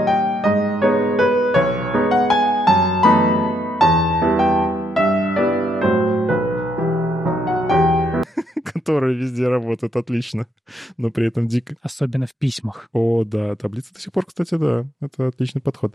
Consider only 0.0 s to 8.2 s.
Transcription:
0.00 0.41 G3 soft
0.00 0.41 A#3 soft
0.00 0.41 D#4 soft
0.00 0.10 C#5 medium
0.00 0.11 D#5 medium
0.07 0.45 G5 medium
0.44 0.82 G#2 soft
0.44 0.82 D#5 medium
0.82 1.52 G#3 soft
0.82 1.52 B3 soft
0.82 1.52 D#4 soft
0.82 1.20 C#5 medium
1.19 1.55 B4 medium
1.54 1.92 B1 medium
1.54 2.12 C#5 medium
1.94 2.64 G#3 soft
1.94 2.64 B3 soft
1.94 2.64 D#4 soft
2.11 2.31 F#5 medium
2.30 2.67 G#5 medium
2.67 3.03 F#2 medium
2.67 3.04 A5 medium
3.03 3.77 A3 soft
3.03 3.77 B3 soft
3.03 3.77 D#4 medium
3.03 3.80 B5 medium
3.81 4.20 E2 medium
3.81 4.41 A5 medium
4.21 4.94 G3 soft
4.21 4.94 B3 soft
4.21 4.94 E4 soft
4.39 4.59 G5 medium
4.96 5.36 G2 soft
4.96 5.36 E5 medium
5.36 5.78 G3 soft
5.36 5.79 B3 soft
5.36 5.79 E4 soft
5.36 5.82 D5 medium
5.81 6.28 A2 soft
5.81 6.25 F#3 soft
5.81 6.25 C4 soft
5.81 6.26 F#4 soft
5.81 6.28 C5 medium
6.29 6.77 B1 soft
6.29 7.25 B4 soft
6.78 7.22 E3 soft
6.78 7.22 E4 soft
6.78 7.22 G4 soft
7.25 7.69 B1 soft
7.25 7.67 F#3 soft
7.25 7.67 D#4 soft
7.25 7.47 F#4 soft
7.47 7.69 F#4 soft
7.47 7.70 F#5 medium
7.69 8.11 E2 soft
7.69 8.23 G4 medium
7.69 8.23 G5 medium
8.13 8.23 G3 soft
8.13 8.23 B3 soft
8.13 8.23 E4 soft

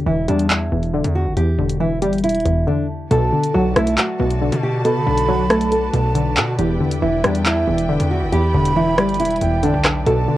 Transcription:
0.00 0.70 E2 loud
0.00 0.92 D3 medium
0.06 0.27 E1 loud
0.06 1.15 E3 medium
0.06 0.25 E4 medium
0.28 0.70 E2 loud
0.28 1.37 G3 medium
0.28 0.47 D4 medium
0.28 closed hi-hat medium
0.39 closed hi-hat medium
0.50 1.11 E4 medium
0.50 clap loud
0.50 closed hi-hat medium
0.72 1.03 E1 loud
0.72 1.36 E2 medium
0.83 closed hi-hat medium
0.93 1.57 D3 medium
1.04 1.28 E2 loud
1.04 closed hi-hat medium
1.15 1.34 F#4 medium
1.26 1.36 F#1 loud
1.37 2.44 E2 loud
1.37 1.78 G4 loud
1.37 closed hi-hat medium
1.59 2.04 E1 loud
1.59 2.66 D3 medium
1.70 closed hi-hat medium
1.80 2.89 E3 medium
1.80 1.99 E4 medium
2.02 2.25 G1 loud
2.02 3.11 G3 medium
2.02 2.21 G4 medium
2.02 closed hi-hat medium
2.13 closed hi-hat medium
2.18 closed hi-hat medium
2.24 2.44 E1 medium
2.24 2.65 E4 medium
2.24 closed hi-hat medium
2.29 closed hi-hat medium
2.35 closed hi-hat medium
2.40 closed hi-hat soft
2.46 2.66 E1 loud
2.46 3.11 E2 medium
2.46 closed hi-hat medium
2.67 3.11 D3 medium
2.67 2.86 D4 medium
3.11 3.32 B1 loud
3.11 4.18 B2 loud
3.11 6.55 F#4 medium
3.11 3.52 A4 loud
3.11 10.37 B4 medium
3.11 10.37 D5 medium
3.11 6.55 A5 medium
3.11 closed hi-hat medium
3.33 4.40 D3 medium
3.43 closed hi-hat loud
3.54 3.75 B1 loud
3.54 4.63 F#3 medium
3.54 3.73 F#4 medium
3.76 3.97 B1 loud
3.76 4.85 A3 medium
3.76 3.95 E4 medium
3.76 cross-stick loud
3.76 closed hi-hat medium
3.87 closed hi-hat medium
3.98 4.59 F#4 medium
3.98 clap loud
3.98 closed hi-hat medium
4.20 4.51 B1 loud
4.20 4.84 B2 medium
4.30 closed hi-hat medium
4.41 5.05 D3 medium
4.52 4.97 B2 loud
4.52 closed hi-hat medium
4.63 4.82 G4 medium
4.85 5.92 B2 medium
4.85 5.26 A4 medium
4.85 5.89 B5 loud
4.85 closed hi-hat medium
4.96 5.06 D3 loud
5.07 5.90 B1 loud
5.07 6.14 D3 medium
5.17 closed hi-hat loud
5.28 6.37 F#3 medium
5.28 5.47 F#4 loud
5.50 6.59 A3 medium
5.50 5.69 A4 medium
5.50 cross-stick loud
5.50 closed hi-hat medium
5.61 closed hi-hat medium
5.72 6.33 A4 medium
5.72 closed hi-hat medium
5.93 6.38 B1 loud
5.93 6.59 B2 medium
5.93 6.55 A5 loud
5.93 closed hi-hat medium
6.15 6.59 D3 medium
6.15 closed hi-hat medium
6.37 6.58 B2 loud
6.37 6.56 F#4 medium
6.37 clap loud
6.37 closed hi-hat medium
6.58 6.79 E1 loud
6.58 7.66 E2 loud
6.58 10.03 E4 medium
6.58 7.00 G4 medium
6.58 10.03 G5 medium
6.58 closed hi-hat medium
6.80 7.88 D3 medium
6.91 closed hi-hat loud
7.02 7.23 E1 loud
7.02 8.11 E3 medium
7.02 7.21 E4 medium
7.24 7.66 E2 loud
7.24 8.32 G3 medium
7.24 7.42 D4 medium
7.24 cross-stick loud
7.24 closed hi-hat medium
7.35 closed hi-hat medium
7.46 8.07 E4 medium
7.46 clap loud
7.46 closed hi-hat medium
7.67 7.99 E1 loud
7.67 8.31 E2 medium
7.78 closed hi-hat medium
7.89 8.53 D3 medium
8.00 8.23 E2 loud
8.00 closed hi-hat medium
8.11 8.29 F#4 medium
8.22 8.32 F#1 loud
8.32 9.40 E2 loud
8.32 8.73 G4 loud
8.32 9.37 B5 loud
8.32 closed hi-hat medium
8.54 8.99 E1 loud
8.54 9.62 D3 medium
8.65 closed hi-hat medium
8.76 9.85 E3 medium
8.76 8.95 E4 medium
8.97 9.21 G1 loud
8.97 10.06 G3 medium
8.97 9.16 G4 medium
8.97 cross-stick loud
8.97 closed hi-hat medium
9.09 closed hi-hat medium
9.14 closed hi-hat medium
9.19 9.40 E1 loud
9.19 9.60 E4 medium
9.19 closed hi-hat medium
9.25 closed hi-hat medium
9.30 closed hi-hat medium
9.36 closed hi-hat soft
9.41 9.64 E1 loud
9.41 10.06 E2 medium
9.41 10.02 G5 loud
9.41 closed hi-hat medium
9.63 9.73 G1 loud
9.63 10.06 D3 medium
9.63 9.82 D4 medium
9.63 closed hi-hat medium
9.74 10.05 B1 loud
9.85 cross-stick loud
9.85 clap loud
9.85 closed hi-hat medium
10.06 10.27 B1 loud
10.06 10.37 B2 loud
10.06 10.37 F#4 medium
10.06 10.37 A4 loud
10.06 10.37 A5 medium
10.06 closed hi-hat medium
10.28 10.37 D3 medium

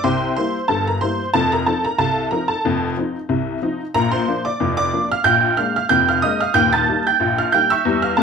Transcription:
0.04 0.32 C2 medium
0.04 0.32 C3 medium
0.04 0.35 C5 medium
0.04 0.35 G5 medium
0.04 0.30 C6 loud
0.36 0.55 G3 soft
0.36 0.55 A#3 medium
0.36 0.56 E4 medium
0.36 0.68 C5 medium
0.36 0.68 C6 loud
0.68 0.97 G1 medium
0.68 0.97 G2 medium
0.68 0.86 A4 medium
0.68 0.86 A5 medium
0.87 1.01 A#4 medium
0.87 1.02 A#5 medium
1.01 1.19 G3 medium
1.01 1.20 A#3 soft
1.01 1.20 E4 medium
1.01 1.32 C5 medium
1.01 1.27 C6 loud
1.34 1.62 F1 medium
1.34 1.62 F2 loud
1.34 1.51 A4 medium
1.34 1.52 A5 loud
1.52 1.67 A#4 medium
1.52 1.67 A#5 medium
1.66 1.84 F3 medium
1.66 1.85 C4 medium
1.66 1.85 D#4 medium
1.66 1.83 A4 medium
1.66 1.84 A5 medium
1.85 1.99 A#4 medium
1.85 1.99 A#5 medium
1.98 2.26 C2 medium
1.98 2.27 C3 medium
1.98 2.30 A4 medium
1.98 2.30 F5 medium
1.98 2.25 A5 loud
2.31 2.50 F3 medium
2.31 2.50 C4 medium
2.31 2.50 D#4 medium
2.31 2.49 A#4 medium
2.31 2.49 A#5 medium
2.48 2.93 A4 medium
2.48 2.87 A5 medium
2.65 2.92 F1 medium
2.65 2.93 F2 loud
2.97 3.15 F3 soft
2.97 3.16 C4 medium
2.97 3.16 D#4 medium
3.29 3.57 C2 medium
3.29 3.57 C3 medium
3.62 3.80 F3 medium
3.62 3.80 C4 medium
3.62 3.81 D#4 medium
3.94 4.22 A#1 medium
3.94 4.22 A#2 medium
3.94 4.11 A#4 medium
3.94 4.12 A#5 loud
4.12 4.43 C5 medium
4.12 4.43 C6 loud
4.28 4.46 F3 medium
4.28 4.46 A#3 medium
4.28 4.46 D4 medium
4.45 4.75 D5 medium
4.45 4.71 D6 medium
4.60 4.88 F1 medium
4.60 4.87 F2 medium
4.77 5.08 D5 medium
4.77 5.08 D6 loud
4.93 5.11 F3 medium
4.93 5.11 A#3 medium
4.93 5.11 D4 medium
5.12 5.25 F5 medium
5.12 5.25 F6 loud
5.24 5.52 A#1 medium
5.24 5.53 A#2 loud
5.24 5.56 G5 medium
5.24 5.55 G6 loud
5.57 5.75 G#3 medium
5.57 5.76 A#3 medium
5.57 5.76 D4 medium
5.57 5.74 F5 medium
5.57 5.75 F6 loud
5.76 5.90 F5 medium
5.76 5.90 F6 loud
5.89 6.18 F1 medium
5.89 6.18 F2 medium
5.89 6.07 G5 medium
5.89 6.07 G6 loud
6.09 6.23 F5 medium
6.09 6.23 F6 loud
6.22 6.41 G#3 medium
6.22 6.41 A#3 medium
6.22 6.41 D4 medium
6.22 6.39 D#5 medium
6.22 6.40 D#6 loud
6.41 6.55 F5 medium
6.41 6.55 F6 loud
6.54 6.82 D#1 medium
6.54 6.82 D#2 loud
6.54 6.71 G5 loud
6.54 6.72 G6 loud
6.73 7.03 A5 medium
6.73 6.99 A6 loud
6.89 7.06 G3 medium
6.89 7.07 A#3 medium
6.89 7.07 D#4 medium
7.07 7.36 G5 medium
7.07 7.37 G6 loud
7.20 7.48 A#1 medium
7.20 7.48 A#2 medium
7.38 7.53 F5 medium
7.38 7.53 F6 loud
7.52 7.71 G3 medium
7.52 7.71 A#3 medium
7.52 7.72 D#4 medium
7.52 7.70 G5 medium
7.52 7.70 G6 loud
7.70 8.01 E5 medium
7.70 8.01 C#6 medium
7.70 8.01 E6 loud
7.85 8.11 E2 loud
7.85 8.12 G3 medium
8.02 8.17 F5 medium
8.02 8.18 F6 loud
8.17 8.22 F2 medium
8.17 8.22 A3 medium
8.17 8.22 A4 medium
8.17 8.22 A5 loud

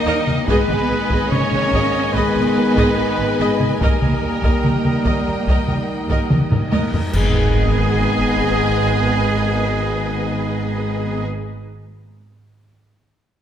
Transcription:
0.00 0.31 D#3 medium
0.00 0.31 G3 medium
0.00 0.44 A#3 loud
0.00 0.47 A#3 medium
0.00 0.43 D#4 medium
0.00 0.44 D#4 loud
0.00 0.47 G4 medium
0.00 0.17 D#5 loud
0.00 0.43 D#5 medium
0.00 0.44 D#5 loud
0.00 0.47 G5 medium
0.06 0.14 D#2 loud
0.06 0.25 A#4 medium
0.06 0.26 D#5 medium
0.27 0.35 D#2 medium
0.27 0.35 A#4 medium
0.27 0.36 D#5 medium
0.27 taiko mid medium
0.46 0.56 G#1 medium
0.46 3.77 D#3 medium
0.46 1.29 G#3 medium
0.46 3.81 G#3 medium
0.46 3.77 G#3 medium
0.46 1.31 B3 loud
0.46 3.76 D#4 medium
0.46 3.80 G#4 medium
0.46 0.68 G#4 loud
0.46 1.29 B4 medium
0.46 1.27 B4 loud
0.46 3.76 D#5 medium
0.46 3.77 D#5 medium
0.46 0.68 D#5 medium
0.46 4.60 G#5 medium
0.46 taiko loud
0.68 0.76 G#1 medium
0.68 0.79 G#4 medium
0.68 0.79 D#5 medium
0.68 taiko mid medium
0.89 0.97 G#1 medium
0.89 1.00 G#4 medium
0.89 1.00 B4 medium
1.10 1.18 G#1 medium
1.10 1.30 G#4 medium
1.10 1.30 D#5 medium
1.10 taiko medium
1.30 1.39 G#1 medium
1.30 2.12 A#3 medium
1.30 2.14 C#4 loud
1.30 1.41 G#4 medium
1.30 2.15 C#5 loud
1.30 2.15 C#5 medium
1.30 1.40 D#5 medium
1.30 taiko mid medium
1.52 1.60 G#1 medium
1.52 1.61 G#4 medium
1.52 1.61 B4 medium
1.52 taiko mid soft
1.72 1.80 G#1 medium
1.72 1.92 G#4 medium
1.72 1.92 D#5 medium
1.72 taiko medium
1.93 2.01 G#1 medium
1.93 2.01 G#4 medium
1.93 2.01 D#5 medium
2.13 2.22 G#1 medium
2.13 3.80 G#3 medium
2.13 3.80 B3 loud
2.13 2.34 G#4 medium
2.13 3.79 B4 medium
2.13 3.77 B4 medium
2.13 2.34 D#5 medium
2.13 taiko medium
2.35 2.44 G#1 medium
2.35 2.44 G#4 medium
2.35 2.43 D#5 medium
2.35 taiko mid soft
2.76 2.85 G#1 medium
2.76 2.95 G#4 medium
2.76 2.95 D#5 medium
2.76 taiko medium
2.97 3.06 G#1 medium
2.97 3.05 G#4 medium
2.97 3.05 D#5 medium
3.18 3.26 G#1 medium
3.18 3.26 G#4 medium
3.18 3.26 B4 medium
3.40 3.48 G#1 medium
3.40 3.59 G#4 medium
3.40 3.59 D#5 medium
3.60 3.68 G#1 medium
3.60 3.68 G#4 medium
3.60 3.68 D#5 medium
3.60 taiko mid soft
3.79 3.88 D#2 medium
3.79 6.78 D#3 medium
3.79 6.26 G3 medium
3.79 7.13 G3 medium
3.79 6.78 G3 medium
3.79 6.26 A#3 medium
3.79 7.10 D#4 medium
3.79 7.13 A#4 medium
3.79 6.26 A#4 medium
3.79 4.00 A#4 medium
3.79 7.09 D#5 medium
3.79 6.90 D#5 medium
3.79 4.01 D#5 medium
3.79 taiko loud
3.79 reverse cymbal medium
4.01 4.10 D#2 medium
4.01 4.09 A#4 soft
4.01 4.10 D#5 soft
4.01 taiko mid medium
4.21 4.29 D#2 medium
4.21 4.31 A#4 soft
4.42 4.50 D#2 medium
4.42 4.63 A#4 medium
4.42 4.63 D#5 medium
4.42 taiko medium
4.63 4.71 D#2 medium
4.63 4.72 A#4 soft
4.63 4.72 D#5 soft
4.63 6.94 G5 medium
4.63 taiko mid medium
4.84 4.92 D#2 medium
4.84 4.94 A#4 medium
4.84 taiko mid medium
5.04 5.12 D#2 medium
5.04 5.25 A#4 medium
5.04 5.25 D#5 medium
5.04 taiko medium
5.26 5.34 D#2 medium
5.26 5.35 A#4 medium
5.26 5.36 D#5 medium
5.47 5.55 D#2 medium
5.47 5.67 A#4 medium
5.47 5.67 D#5 medium
5.47 taiko medium
5.68 5.76 D#2 soft
5.68 5.76 A#4 medium
5.68 5.77 D#5 medium
5.68 taiko mid medium
6.08 6.16 D#2 medium
6.08 6.29 A#4 medium
6.08 6.29 D#5 medium
6.08 taiko medium
6.30 6.38 D#2 medium
6.30 6.38 A#4 medium
6.30 6.38 D#5 soft
6.30 taiko mid medium
6.51 6.59 D#2 medium
6.51 6.59 A#4 medium
6.51 taiko low-mid medium
6.71 6.79 D#2 medium
6.71 6.91 A#4 medium
6.71 6.91 D#5 medium
6.71 taiko high medium
6.92 7.00 D#2 medium
6.92 7.01 A#4 medium
6.92 7.01 D#5 medium
6.92 taiko low loud
7.13 11.23 G#1 medium
7.13 11.22 D#3 medium
7.13 11.22 G#3 medium
7.13 11.23 G#3 medium
7.13 11.22 B3 medium
7.13 11.23 B3 medium
7.13 11.22 D#4 medium
7.13 11.22 G#4 medium
7.13 11.23 G#4 medium
7.13 11.23 B4 medium
7.13 11.23 D#5 medium
7.13 11.23 G#5 medium
7.13 concert bass drum medium
7.13 crash medium
7.13 sub drop medium

